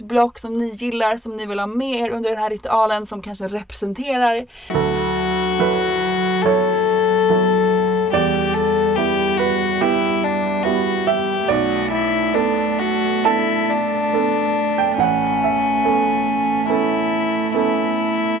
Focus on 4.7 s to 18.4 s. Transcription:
<<
  \new Staff \with { instrumentName = "Violin" } { \time 4/4 \key b \minor \tempo 4 = 70 fis'2 a'2 | g'8 a'8 g'8 fis'8 e'8 d'8 fis'8 g'8 | fis'8 e'8 d'8 fis'8 e'8 d'4. | cis'2 e'4 e'4 | }
  \new Staff \with { instrumentName = "Grand piano" } { \time 4/4 \key b \minor << { a'4 b'4 cis''2 | d''4. b'8 g'4. e''8 | d''2 a''4.~ a''16 g''16 | fis''8 e''2. r8 | } \\ { d,4 <fis e' a'>4 <fis e' a'>4 <fis e' a'>4 | e,4 <g b e'>4 <b e'>4 <g b e'>4 | b,,4 <b d' a'>4 <b d' a'>4 <b d' a'>4 | a,,4 <b cis' a'>4 <b cis' a'>4 <b cis' a'>4 | } >> }
  \new Staff \with { instrumentName = "Cello" } { \clef bass \time 4/4 \key b \minor fis1 | g1 | a1 | a1 | }
>>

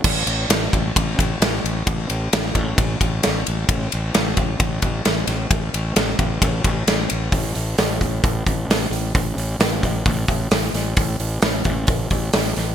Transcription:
<<
  \new Staff \with { instrumentName = "Fingered electric bass" } { \clef bass \time 4/4 \key c \major \tempo 4 = 132 a,,8 a,,8 a,,8 a,,8 a,,8 a,,8 a,,8 a,,8 | a,,8 a,,8 a,,8 a,,8 a,,8 a,,8 a,,8 a,,8 | a,,8 a,,8 a,,8 a,,8 a,,8 a,,8 a,,8 a,,8 | a,,8 a,,8 a,,8 a,,8 a,,8 a,,8 a,,8 a,,8 |
a,,8 a,,8 a,,8 a,,8 a,,8 a,,8 a,,8 a,,8 | a,,8 a,,8 a,,8 a,,8 a,,8 a,,8 a,,8 a,,8 | a,,8 a,,8 a,,8 a,,8 a,,8 a,,8 a,,8 a,,8 | }
  \new DrumStaff \with { instrumentName = "Drums" } \drummode { \time 4/4 <cymc bd>8 cymr8 <cymr sn>8 <bd cymr>8 <bd cymr>8 <bd cymr>8 <cymr sn>8 cymr8 | <bd cymr>8 cymr8 <cymr sn>8 <bd cymr>8 <bd cymr>8 <bd cymr>8 <cymr sn>8 cymr8 | <bd cymr>8 cymr8 <cymr sn>8 <bd cymr>8 <bd cymr>8 <bd cymr>8 <cymr sn>8 <cymr sn>8 | <bd cymr>8 cymr8 <cymr sn>8 <bd cymr>8 <bd cymr>8 <bd cymr>8 <cymr sn>8 cymr8 |
<hho bd>8 hho8 <hho sn>8 <hho bd>8 <hho bd>8 <hho bd>8 <hho sn>8 hho8 | <hho bd>8 hho8 <hho sn>8 <hho bd>8 <hho bd>8 <hho bd>8 <hho sn>8 <hho sn>8 | <hho bd>8 hho8 <hho sn>8 <hho bd>8 <hho bd>8 <hho bd>8 <hho sn>8 <hho sn>8 | }
>>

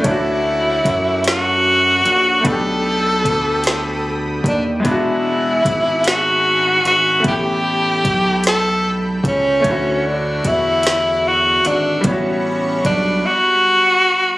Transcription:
<<
  \new Staff \with { instrumentName = "Analog synth pad" } { \time 6/8 \key d \major \tempo 4. = 50 << { <cis''' d'''>2. | <b'' dis'''>2. | b''2.~ | b''2. |
cis'''2. | <b'' cis'''>2. | } \\ { <fis' e''>2. | <a' g''>2. | <gis' e''>2. | <a' g''>2. |
<fis' e''>2. | <g fis''>2. | } >> }
  \new Staff \with { instrumentName = "Tenor saxophone" } { \time 6/8 \key d \major e'4. fis'4. | a'2 r8 d'8 | e'4. fis'4 fis'8 | g'4. a'8 r8 cis'8~ |
cis'8 d'8 e'4 fis'8 d'8 | cis'4 d'8 fis'4. | }
  \new Staff \with { instrumentName = "Grand piano" } { \time 6/8 \key d \major <a cis' d' e' fis'>2. | <a b d' g'>2. | <gis b d' e' fis'>2. | <a b e' g'>2. |
<d a e' fis' cis''>2. | <g b e' fis' cis''>2. | }
  \new Staff \with { instrumentName = "Analog synth bass" } { \clef bass \time 6/8 \key d \major d,4 fis,4. bes,,8 | b,,4 d,4. dis,8 | e,,4 gis,,4. gis,,8 | a,,4 b,,4. cis,8 |
d,4 e,4. gis,,8 | a,,4 b,,8 r4. | }
  \new DrumStaff \with { instrumentName = "Drums" } \drummode { \time 6/8 <hh bd>4 <hh bd>8 <hh sn>4 hh8 | <hh bd>4 <hh bd>8 <hh sn>4 <hh bd>8 | <hh bd>4 <hh bd>8 <hh sn>4 hh8 | <hh bd>4 <hh bd>8 <hh sn>4 <hh bd>8 |
<hh bd>4 <hh bd>8 <hh sn>4 hh8 | <hh bd>4 <hh bd>8 r4. | }
>>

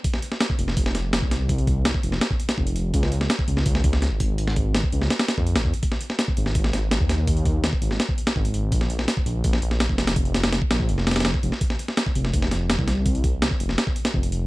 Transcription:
<<
  \new Staff \with { instrumentName = "Detuned saw bass" } { \clef bass \time 4/4 \key f \minor \tempo 4 = 166 r4. f,,8 f,,8 f,,8. c,8.~ | c,4~ c,16 r16 f,,8 r4 f,,4 | des,4 r8 des,8 des,8 des,8. aes,,8.~ | aes,,4~ aes,,16 r16 des,8 r8. f,8 aes,,16 f,16 r16 |
r4. aes,,8 aes,,8 aes,,8. ees,8.~ | ees,4~ ees,16 r16 aes,,8 r4 aes,,4 | bes,,4 r8 bes,,8 bes,,8 bes,,8. f,,8.~ | f,,4~ f,,16 r16 bes,,8 f,,4 f,,16 r16 f,,16 r16 |
r4. f,,8 f,,8 f,,8. c,8.~ | c,4~ c,16 r16 f,,8 r4 f,,4 | }
  \new DrumStaff \with { instrumentName = "Drums" } \drummode { \time 4/4 <hh bd>16 sn16 hh16 sn16 <hh sn>16 bd16 hh16 sn16 <hh bd>16 sn16 <hh sn>8 <hh sn>16 bd16 <hh sn>8 | <hh bd>16 hh16 <hh bd>8 <hh sn>16 bd16 hh16 sn16 <hh sn>16 bd16 hh16 <hh sn>16 bd16 hh16 hh8 | <hh bd>16 sn16 hh16 sn16 <hh sn>16 bd16 hh16 sn16 <hh bd>16 sn16 <hh bd>16 sn16 <hh sn>8 <hh bd>8 | hh16 sn16 <hh bd>8 <hh sn>16 bd16 hh16 sn16 <hh sn>16 <hh sn>16 <hh sn>16 bd16 hh16 <hh sn>16 bd16 hh16 |
<hh bd>16 sn16 hh16 sn16 <hh sn>16 bd16 hh16 sn16 <hh bd>16 sn16 <hh sn>8 <hh sn>16 bd16 <hh sn>8 | <hh bd>16 hh16 <hh bd>8 <hh sn>16 bd16 hh16 sn16 <hh sn>16 bd16 hh16 <hh sn>16 bd16 hh16 hh8 | <hh bd>16 sn16 hh16 sn16 <hh sn>16 bd16 hh8 <hh bd>16 sn16 hh16 sn16 <hh sn>16 bd16 <hh sn>16 <hh sn>16 | <hh bd>16 hh16 <hh sn>16 <hh sn>16 <hh sn>16 bd16 <hh sn>16 bd16 hh16 sn16 <hh sn>32 <hh sn>32 <hh sn>32 <hh sn>32 <hh sn>16 bd16 hh16 sn16 |
<hh bd>16 sn16 hh16 sn16 <hh sn>16 bd16 hh16 sn16 <hh bd>16 sn16 <hh sn>8 <hh sn>16 bd16 <hh sn>8 | <hh bd>16 hh16 <hh bd>8 <hh sn>16 bd16 hh16 sn16 <hh sn>16 bd16 hh16 <hh sn>16 bd16 hh16 hh8 | }
>>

